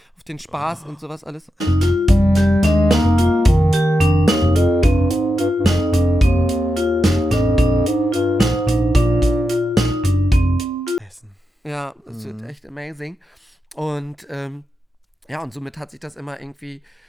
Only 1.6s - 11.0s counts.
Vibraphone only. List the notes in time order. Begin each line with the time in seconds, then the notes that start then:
Already playing: D#4
1.81 F4
2.37 G4
2.64 D4
2.91 D#4
3.18 F4
3.74 G4
4.01 D4
4.29 D#4
4.55 F4
4.83 C4
5.38 F4
5.66 D#4
5.94 D4
6.22 C4
6.76 F4
7.04 D#4
7.31 D4
7.58 D4
8.12 F4
8.40 D#4
8.67 D4
8.95 D4
9.50 F4
9.77 D#4
10.04 D4
10.32 C4
10.87 F4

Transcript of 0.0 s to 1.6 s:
auf den Spaß und sowas alles.